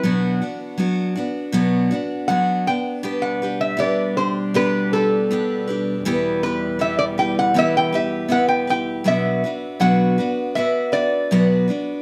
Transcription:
<<
  \new Staff \with { instrumentName = "Resonator guitar played with a steel bar" } { \time 4/4 \key b \phrygian \tempo 4 = 80 << { b'4~ b'16 r4. r16 fis''8 g''8~ | g''16 fis''8 e''16 d''8 c''8 b'8 a'4. | r8 b'8 e''16 d''16 g''16 fis''16 e''16 g''16 e''8 fis''16 g''8. | r1 | } \\ { r1 | r1 | r2. r8 g''8 | e''4 fis''4 e''8 d''4. | } >> }
  \new Staff \with { instrumentName = "Steel-string acoustic guitar" } { \time 4/4 \key b \phrygian <b, fis b d' fis'>8 <b d' fis'>8 <fis b d' fis'>8 <b d' fis'>8 <b, fis b d' fis'>8 <b d' fis'>8 <fis b d' fis'>8 <b d'>8 | <b d' g' b'>8 <d' g' b'>8 <b d' g' b'>8 <d' g'>8 <b d' g' b'>8 <d' g' b'>8 <b d' g' b'>8 <d' g' b'>8 | <e b e' g' b'>8 <e' g' b'>8 <b e' g' b'>8 <e' g' b'>8 <e b e' g' b'>8 <e' g' b'>8 <b e' g' b'>8 <e' g' b'>8 | <b, fis b d' fis' b'>8 <b d' fis' b'>8 <b, fis b d' fis' b'>8 <b d' fis' b'>8 <b d' fis' b'>8 <b d' fis' b'>8 <b, fis b d' fis' b'>8 <b d' fis' b'>8 | }
  \new Staff \with { instrumentName = "String section" } { \clef bass \time 4/4 \key b \phrygian r1 | <b, g d'>1 | <e, g>1 | r1 | }
>>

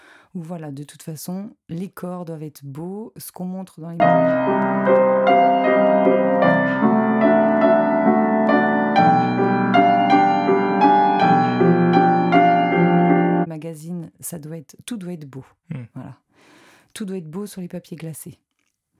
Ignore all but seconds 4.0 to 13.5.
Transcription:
\new Staff \with { instrumentName = "Grand piano" } { \time 6/8 \key g \phrygian \tempo 4. = 52 << { ees''4 c''8 f''8 ees''4 | d''4 e''8 e''4 d''8 | g''4 f''8 g''4 aes''8 | g''4 g''8 f''8 r4 | } \\ { c,8 <g g'>8 <c' g'>8 <c' g'>8 <g g'>8 <c' g'>8 | c,8 <a fis'>8 <d' fis'>8 <d' fis'>8 <a fis'>8 <d' fis'>8 | b,,8 <g g'>8 <d' g'>8 <d' g'>8 <g g'>8 <d' g'>8 | b,,8 <f g'>8 <d' g'>8 <d' g'>8 <f g'>8 <d' g'>8 | } >> }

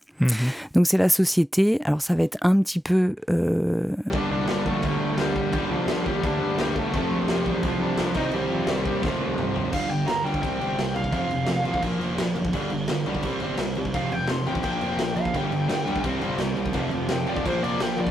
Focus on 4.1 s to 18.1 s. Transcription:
<<
  \new Staff \with { instrumentName = "Lead electric guitar" } { \time 4/4 \key g \minor \tempo 4 = 171 <d' d''>8 <d' d''>8 <d' d''>8 <a a'>4. <g g'>4 | <g g'>8 <f f'>4 <g g'>8 <d' d''>4 <g g'>8 <a a'>8~ | <a a'>4 <g g'>4 <f f'>8 <d' d''>4 <ees' ees''>8 | <g g'>2 r2 |
f''8 g''8 bes''8 g''8 g''4. f''8 | f''2 r2 | r1 | f''8 g''8 c'''8 g''8 g''4. f''8 |
g''2 r2 | r4 g''8 d''8 c''8 d''8 g''8 d''8 | }
  \new Staff \with { instrumentName = "Distorted electric guitar" } { \clef bass \time 4/4 \key g \minor <g, d g bes d'>1 | <g, d g bes d'>1 | <f a c' f'>2.~ <f a c' f'>8 <c ees g c' g'>8~ | <c ees g c' g'>2 <f a c' f'>2 |
<g, d g>8 <g, d>8 <g, d>8 <g, d g>8 <c g c'>8 <c g c'>8 <c g>8 <c g>8 | <f, c f>8 <f, c>8 <f, c>8 <f, c f>8 <bes, f bes>8 <bes, f bes>8 <bes, f>8 <bes, f>8 | <g, d g>8 <g, d>8 <g, d>8 <g, d g>8 <c g c'>8 <c g c'>8 <c g>8 <c g>8 | <f, c f>8 <f, c>8 <f, c>8 <f, c f>8 <bes, f bes>8 <bes, f bes>8 <bes, f>8 <bes, f>8 |
<g, d g>8 <g, d>8 <g, d>8 <g, d g>8 <c g c'>8 <c g c'>8 <c g>8 <c g>8 | <f, c f>8 <f, c>8 <f, c>8 <f, c f>8 <bes, f bes>8 <bes, f bes>8 <bes, f>8 <bes, f>8 | }
  \new Staff \with { instrumentName = "Overdriven electric guitar" } { \clef bass \time 4/4 \key g \minor <g, d g>4. <g, d g>4. <g, d g>4 | <g, d g>4. <g, d g>4. <g, d g>4 | <f, c f>4. <f, c f>4. <f, c f>8 <c g c'>8~ | <c g c'>4 <c g c'>4 <f, c f>4. <f, c f>8 |
<g, d g>8 <g, d>8 <g, d>8 <g, d g>8 <c g c'>8 <c g c'>8 <c g>8 <c g>8 | <f, c f>8 <f, c>8 <f, c>8 <f, c f>8 <bes, f bes>8 <bes, f bes>8 <bes, f>8 <bes, f>8 | <g, d g>8 <g, d>8 <g, d>8 <g, d g>8 <c g c'>8 <c g c'>8 <c g>8 <c g>8 | <f, c f>8 <f, c>8 <f, c>8 <f, c f>8 <bes, f bes>8 <bes, f bes>8 <bes, f>8 <bes, f>8 |
<g, d g>8 <g, d>8 <g, d>8 <g, d g>8 <c g c'>8 <c g c'>8 <c g>8 <c g>8 | <f, c f>8 <f, c>8 <f, c>8 <f, c f>8 <bes, f bes>8 <bes, f bes>8 <bes, f>8 <bes, f>8 | }
  \new Staff \with { instrumentName = "Overdriven electric guitar" } { \clef bass \time 4/4 \key g \minor <g, d g>2 <g, d g>2 | <g, d g>2 <g, d g>2 | <f, c f>2 <f, c f>4. <c g c'>8~ | <c g c'>4. <c g c'>8 <f, c f>2 |
r1 | r1 | r1 | r1 |
<g, d g>4. <g, d g>8 <c g c'>4. <c g c'>8 | <f, c f>4. <f, c f>8 <bes, f bes>4. <bes, f bes>8 | }
  \new Staff \with { instrumentName = "Picked electric bass" } { \clef bass \time 4/4 \key g \minor g,,8 c,8 g,,8 bes,,8 d,8 d,8 d,8 g,,8 | g,,8 c,8 g,,8 bes,,8 d,8 d,8 d,8 g,,8 | f,,8 bes,,8 f,,8 a,,8 c,8 c,8 c,8 c,8 | c,8 f,8 c,8 ees,8 f,,8 c,8 c,8 f,,8 |
g,,8 g,,8 g,,8 g,,8 c,8 g,,8 c,8 c,8 | f,,8 f,,8 f,,8 a,,8 bes,,8 f,,8 bes,,8 fis,,8 | g,,8 g,,8 g,,8 b,,8 c,8 g,,8 c,8 c,8 | f,,8 f,,8 f,,8 a,,8 bes,,8 f,,8 bes,,8 bes,,8 |
g,,8 g,,8 g,,8 d,8 c,8 g,,8 c,8 c,8 | f,,8 f,,8 f,,8 f,,8 bes,,8 f,,8 bes,,8 bes,,8 | }
  \new DrumStaff \with { instrumentName = "Drums" } \drummode { \time 4/4 <cymc bd>4 <cymc sn>8 bd8 <cymc bd>4 <cymc sn>8 bd8 | <cymc bd>4 <cymc sn>8 bd8 <cymc bd>4 <cymc sn>8 bd8 | <cymc bd>4 <cymc sn>8 bd8 <cymc bd>4 <cymc sn>8 <cymc bd>8 | cymc4 <cymc sn>8 bd8 <bd sn>4 toml8 tomfh8 |
<cymc bd>8 cymc8 <cymc sn>8 cymc16 bd16 <cymc bd>8 cymc8 <cymc sn>8 cymc16 bd16 | <cymc bd>8 cymc8 <cymc sn>8 cymc16 bd16 <cymc bd>8 cymc8 <cymc sn>8 cymc16 bd16 | <cymc bd>8 cymc8 <cymc sn>8 cymc16 bd16 <cymc bd>8 cymc8 <cymc sn>8 cymc16 bd16 | <cymc bd>8 cymc8 <cymc sn>8 cymc16 bd16 <cymc bd>8 cymc8 <cymc sn>8 cymc16 bd16 |
<cymc bd>8 cymc8 <cymc sn>8 cymc16 bd16 <cymc bd>8 cymc8 <cymc sn>8 cymc16 bd16 | <cymc bd>8 cymc8 <cymc sn>8 cymc16 bd16 <cymc bd>8 cymc8 <cymc sn>8 cymc16 bd16 | }
>>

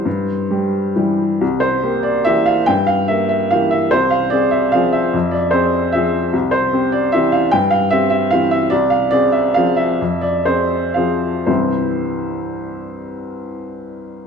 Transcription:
\new Staff \with { instrumentName = "Upright piano" } { \time 3/4 \key c \major \tempo 4 = 142 << { c''2 r4 | r8 c''4 d''8 e''8 f''8 | g''8 f''8 e''8 e''8 f''8 e''8 | c''8 f''8 d''8 e''8 f''8 e''8~ |
e''8 d''8 c''4 e''4 | r8 c''4 d''8 e''8 f''8 | g''8 f''8 e''8 e''8 f''8 e''8 | d''8 f''8 d''8 e''8 f''8 e''8~ |
e''8 d''8 c''4 f''4 | <c, g, e g c' e' c''>2.~ | <c, g, e g c' e' c''>2. | } \\ { g,4 <g g'>4 <e g g'>4 | c,4 <bes g'>4 <e bes g'>4 | g,4 <bes g'>4 <e bes g'>4 | c,4 <c' aes'>4 <f c' aes'>4 |
f,4 <c' aes'>4 <f c' aes'>4 | c,4 <c' g'>4 <e c' g'>4 | g,4 <c' g'>4 <e c' g'>4 | c,4 <c' aes'>4 <f c' aes'>4 |
f,4 <c' aes'>4 <f c' aes'>4 | r2. | r2. | } >> }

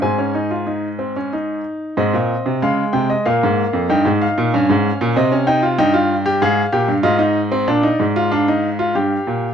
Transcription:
<<
  \new Staff \with { instrumentName = "Grand piano" } { \time 3/4 \key aes \major \tempo 4 = 94 << { aes''2~ aes''8 r8 | ees''4 f''8 g''16 ees''16 f''4 | g''8 f''4. ees''8 g''8 | g''4 f''4 ees''4 |
d''4 f''2 | } \\ { c'16 des'16 ees'16 f'16 ees'8 c'16 des'16 ees'4 | c'4 aes4 bes4 | ees'4 des'4 c'16 des'16 ees'16 f'16 | ees'16 f'8 g'16 aes'8 g'8 f'16 ees'8 c'16 |
d'16 ees'8 f'16 d'16 ees'8 f'16 g'4 | } >> }
  \new Staff \with { instrumentName = "Grand piano" } { \clef bass \time 3/4 \key aes \major aes,2~ aes,8 r8 | aes,16 bes,8 c16 des8 c8 bes,16 aes,8 f,16 | g,16 aes,8 bes,16 g,16 aes,8 bes,16 c4 | g,4 aes,8 bes,16 g,16 aes,4 |
bes,8 aes,4. g,8 bes,8 | }
>>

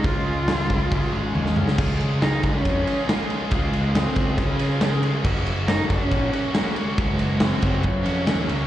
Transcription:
<<
  \new Staff \with { instrumentName = "Clean electric guitar" } { \time 4/4 \key des \major \tempo 4 = 138 <des aes des' aes'>8 aes8 f'8 des'8 aes'8 des'8 aes8 des'8 | r1 | r1 | r1 |
r1 | }
  \new Staff \with { instrumentName = "Distorted electric guitar" } { \time 4/4 \key des \major <des aes des'>8 <des aes des'>8 <des aes des'>8 <des aes des'>8 <des aes des'>8 <des aes des'>8 <des aes des'>8 <des aes des'>8 | <des aes des' f' aes'>4 <aes des' f' aes'>4. <des' f' aes'>8 <des aes des' f' aes'>8 <des' f' aes'>8 | <des aes des' f' aes'>4 <aes des' f' aes'>4. <des' f' aes'>8 <des aes des' f' aes'>8 <des' f' aes'>8 | <ges, des ges bes des' ges'>4 <ges bes des' ges'>4. <ges bes des' ges'>8 <ges, des ges bes des' ges'>8 <ges bes des' ges'>8 |
<ges, des ges bes des' ges'>4 <ges bes des' ges'>4. <ges bes des' ges'>8 <ges, des ges bes des' ges'>8 <ges bes des' ges'>8 | }
  \new Staff \with { instrumentName = "Cello" } { \time 4/4 \key des \major f'2.~ f'8 r8 | r4 ees'8 des'4. bes8 aes8 | aes4 c'4 des'4. r8 | r4 ees'8 des'4. bes8 aes8 |
aes4 c'4 des'4. r8 | }
  \new Staff \with { instrumentName = "Picked electric bass" } { \clef bass \time 4/4 \key des \major des,2 des,8 aes,,8 ees,8 des,8 | des,4. des,8 f,8 r4. | des,4. des,8 des2 | ges,,4. ges,,8 bes,,8 r4. |
ges,,4. ges,,8 ges,8 f,8 ees,8 des,8 | }
  \new DrumStaff \with { instrumentName = "Drums" } \drummode { \time 4/4 <hho bd>4 <hho sn>8 bd8 <hho bd>4 tommh16 sn16 toml16 sn16 | <cymc bd>8 cymr8 <cymr sn>8 <bd cymr>8 <bd cymr>8 cymr8 <cymr sn>8 cymr8 | <bd cymr>8 cymr8 <cymr sn>8 <bd cymr>8 <bd cymr>8 cymr8 <cymr sn>8 cymr8 | <cymc bd>8 cymr8 <cymr sn>8 <bd cymr>8 <bd cymr>8 cymr8 <cymr sn>8 cymr8 |
<bd cymr>8 cymr8 <cymr sn>8 <bd cymr>8 <bd cymr>8 cymr8 <cymr sn>8 cymr8 | }
>>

